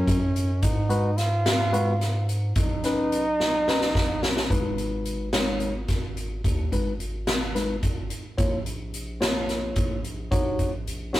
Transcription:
Already playing: tine electric piano F#3 C#4 A#4, flugelhorn C#4
0.07 analog synth bass F#2, kick, closed hi-hat
0.36 closed hi-hat
0.62 analog synth bass G#2, flugelhorn D#4, kick, closed hi-hat
0.89 tine electric piano G#3 F#4 B4, closed hi-hat
1.17 flugelhorn F4, snare, closed hi-hat
1.46 snare, closed hi-hat
1.73 tine electric piano G#3 F#4 B4, closed hi-hat
2.01 snare, closed hi-hat
2.29 closed hi-hat
2.56 analog synth bass B1, flugelhorn D#4, kick, closed hi-hat
2.84 tine electric piano C#4 D#4 B4, snare, closed hi-hat
3.12 closed hi-hat
3.40 snare
3.68 tine electric piano C#4 D#4 B4, snare
3.81 snare
3.95 analog synth bass A#1, kick, snare
4.22 flugelhorn C#4, snare
4.37 snare
4.50 analog synth bass G#1, tine electric piano G#3 D#4 B4, kick, closed hi-hat
4.78 closed hi-hat
5.05 closed hi-hat
5.33 tine electric piano G#3 D#4 C#5, snare, closed hi-hat
5.60 closed hi-hat
5.88 analog synth bass G#1, kick, snare, closed hi-hat
6.17 closed hi-hat
6.44 analog synth bass D#2, kick, closed hi-hat
6.72 analog synth bass G#1, tine electric piano G#3 D#4 B4, kick, closed hi-hat
7.00 analog synth bass G#1, closed hi-hat
7.27 snare, closed hi-hat
7.55 tine electric piano G#3 D#4 B4, snare, closed hi-hat
7.83 analog synth bass G#1, kick, closed hi-hat
8.10 closed hi-hat
8.38 analog synth bass A#1, tine electric piano A#3 F4 C#5, kick, closed hi-hat
8.66 closed hi-hat
8.94 closed hi-hat
9.21 tine electric piano A#3 F4 C#5, snare, closed hi-hat
9.49 snare, closed hi-hat
9.76 analog synth bass A#1, kick, closed hi-hat
10.04 closed hi-hat
10.31 analog synth bass A#1, tine electric piano D#4 F#4 C#5, kick, closed hi-hat
10.59 analog synth bass A#1, kick, closed hi-hat
10.87 analog synth bass A#1, closed hi-hat
11.13 tine electric piano D#4 F#4 C#5, snare, closed hi-hat

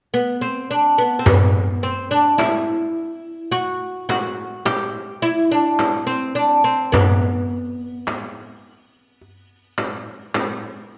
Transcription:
0.14 oud B3
0.41 oud C4
0.71 oud D4
0.98 oud B3
1.19 oud C4
1.26 oud B3, frame drum, darbuka dum
1.83 oud C4
2.11 oud D4
2.38 oud E4, darbuka tek, frame drum
3.52 oud F#4, darbuka ka
4.09 oud F#4, darbuka tek, frame drum
4.66 oud G4, darbuka tek, frame drum
5.22 oud E4
5.51 oud D4
5.79 darbuka tek, frame drum
6.07 oud C4
6.35 oud D4
6.64 oud C4
6.92 oud B3, frame drum, darbuka dum
8.07 darbuka tek, frame drum
9.21 darbuka ka
9.78 darbuka tek, frame drum
10.34 darbuka tek, frame drum

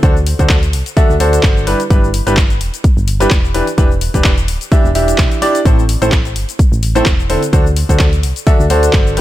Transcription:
0.03 fm bass D2, grand piano D3 D4 F#4 A4 C5, kick, closed hi-hat, shaker
0.17 shaker
0.26 open hi-hat
0.39 fm bass D2, grand piano D3 D4 F#4 A4 C5, kick, closed hi-hat, shaker
0.49 kick, clap, closed hi-hat, shaker
0.63 closed hi-hat, shaker
0.73 fm bass C2, open hi-hat
0.86 closed hi-hat, shaker
0.97 grand piano D3 D4 F#4 A4 E5, kick, closed hi-hat, shaker
1.09 fm bass D2, shaker
1.20 grand piano D3 D4 F#4 A4 C5, open hi-hat
1.33 closed hi-hat, shaker
1.43 fm bass G1, kick, clap, closed hi-hat, shaker
1.57 shaker
1.67 grand piano G3 D4 E4 G4 B4, open hi-hat
1.80 closed hi-hat, shaker
1.90 fm bass G1, grand piano G3 D4 E4 G4 B4, kick, closed hi-hat, shaker
2.04 shaker
2.14 open hi-hat
2.27 fm bass G1, grand piano G3 D4 E4 G4 B4, closed hi-hat, shaker
2.37 kick, clap, closed hi-hat, shaker
2.50 closed hi-hat, shaker
2.61 fm bass E1, open hi-hat
2.74 closed hi-hat, shaker
2.84 kick, closed hi-hat, shaker
2.97 fm bass G1, shaker
3.08 open hi-hat
3.20 grand piano G3 D4 E4 G4 B4, closed hi-hat, shaker
3.31 fm bass E1, kick, clap, closed hi-hat, shaker
3.45 shaker
3.54 grand piano E3 D4 E4 G4 B4, open hi-hat
3.67 closed hi-hat, shaker
3.78 fm bass E1, grand piano E3 D4 E4 G4 B4, kick, closed hi-hat, shaker
3.91 shaker
4.01 open hi-hat
4.14 fm bass E1, grand piano E3 D4 E4 G4 B4, kick, closed hi-hat, shaker
4.24 kick, clap, closed hi-hat, shaker
4.38 closed hi-hat, shaker
4.48 fm bass D1, open hi-hat
4.61 closed hi-hat, shaker
4.72 grand piano E3 D4 E4 G4 E5, kick, closed hi-hat, shaker
4.84 fm bass E1, shaker
4.95 grand piano E3 D4 E4 G4 E5, open hi-hat
5.08 closed hi-hat, shaker
5.18 fm bass B1, kick, clap, closed hi-hat, shaker
5.31 closed hi-hat, shaker
5.42 grand piano D4 E4 G4 D5, open hi-hat
5.55 closed hi-hat, shaker
5.65 fm bass A1, grand piano A2 C4 E4 A4 C5, kick, closed hi-hat, shaker
5.79 shaker
5.89 open hi-hat
6.02 fm bass A1, grand piano A2 C4 E4 A4 C5, closed hi-hat, shaker
6.12 kick, clap, closed hi-hat, shaker
6.25 closed hi-hat, shaker
6.36 fm bass G1, open hi-hat
6.49 closed hi-hat, shaker
6.59 kick, closed hi-hat, shaker
6.72 fm bass A1, shaker
6.83 open hi-hat
6.95 grand piano A2 C4 E4 A4 C5, closed hi-hat, shaker
7.06 fm bass E1, kick, clap, closed hi-hat, shaker
7.20 shaker
7.29 grand piano D3 C4 E4 A4 C5, open hi-hat
7.43 closed hi-hat, shaker
7.53 fm bass D2, grand piano D3 D4 F#4 A4 C5, kick, closed hi-hat, shaker
7.67 shaker
7.76 open hi-hat
7.89 fm bass D2, grand piano D3 D4 F#4 A4 C5, kick, closed hi-hat, shaker
7.99 kick, clap, closed hi-hat, shaker
8.13 closed hi-hat, shaker
8.23 fm bass C2, open hi-hat
8.36 closed hi-hat, shaker
8.47 grand piano D3 D4 F#4 A4 E5, kick, closed hi-hat, shaker
8.60 fm bass D2, shaker
8.70 grand piano D3 D4 F#4 A4 C5, open hi-hat
8.83 closed hi-hat, shaker
8.93 fm bass G1, kick, clap, closed hi-hat, shaker
9.07 shaker
9.17 grand piano G3 D4 E4 G4 B4, open hi-hat

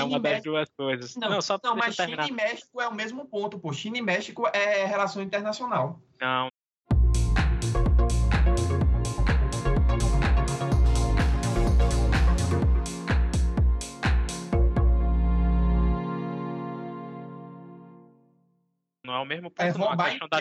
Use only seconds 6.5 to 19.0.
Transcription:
6.91 sub bass A#1, acid bass A#2, string section C#3 F3 A#3 F4, kick
7.03 acid bass A#2
7.14 acid bass A#2, open hi-hat
7.27 sub bass G#1, acid bass G#2
7.38 acid bass D#3, kick, clap
7.51 acid bass A#2
7.62 acid bass A#2, open hi-hat
7.75 sub bass F1, acid bass A#2, synth stab A#3 F4 C#5
7.86 sub bass A#1, acid bass A#3, kick
7.99 acid bass A#2, synth stab A#3 F4 C#5
8.10 sub bass A#1, acid bass A#2, open hi-hat
8.22 acid bass G#2
8.33 acid bass D#3, kick, clap
8.46 acid bass F3, synth stab A#3 F4 C#5
8.57 sub bass F2, acid bass A#2, open hi-hat
8.70 acid bass C#3, synth stab A#3 F4 C#5
8.81 acid bass A#3, kick
8.94 sub bass A#1, acid bass A#2
9.05 acid bass A#2, open hi-hat
9.18 sub bass G#1, acid bass A#2
9.28 acid bass D#3, kick, clap
9.42 acid bass C3
9.53 acid bass A#2, open hi-hat
9.65 sub bass F1, acid bass C#3, synth stab A#3 F4 C#5
9.76 acid bass A#3, kick
9.89 acid bass A#2, synth stab A#3 F4 C#5
10.00 sub bass G#1, acid bass A#2, open hi-hat
10.13 acid bass C#3
10.23 sub bass A#1, acid bass A#2, kick, clap
10.37 sub bass A#1, acid bass C3, synth stab A#3 F4 C#5
10.48 acid bass C#3, open hi-hat
10.61 acid bass C#3, synth stab A#3 F4 C#5
10.72 sub bass A#1, acid bass A#2, kick, tambourine
10.84 acid bass A#2, snare
10.95 acid bass A#2, open hi-hat, tambourine
11.08 sub bass G#1, acid bass G#2
11.19 acid bass D#3, kick, snare, clap, tambourine
11.32 acid bass A#2
11.43 acid bass A#2, open hi-hat
11.56 sub bass F1, acid bass A#2, synth stab A#3 F4 C#5
11.67 sub bass A#1, acid bass A#3, kick, tambourine
11.80 acid bass A#2, synth stab A#3 F4 C#5, snare
11.91 sub bass A#1, acid bass A#2, open hi-hat, tambourine
12.03 acid bass G#2
12.14 acid bass D#3, kick, snare, clap, tambourine
12.27 acid bass F3, synth stab A#3 F4 C#5
12.38 sub bass F2, acid bass A#2, open hi-hat, tambourine
12.51 acid bass C#3, synth stab A#3 F4 C#5, closed hi-hat
12.62 kick
12.86 open hi-hat
13.09 kick, clap
13.33 kick, open hi-hat
13.57 kick
13.81 open hi-hat
14.04 kick, clap
14.29 open hi-hat
14.53 sub bass A#1, acid bass A#2, string section C#3 F3 A#3 F4, synth stab A#3 F4 C#5, kick
14.76 sub bass A#1, acid bass A#2, synth stab A#3 F4 C#5, kick

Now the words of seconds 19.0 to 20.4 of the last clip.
não é o mesmo ponto. É não. A questão emprego. da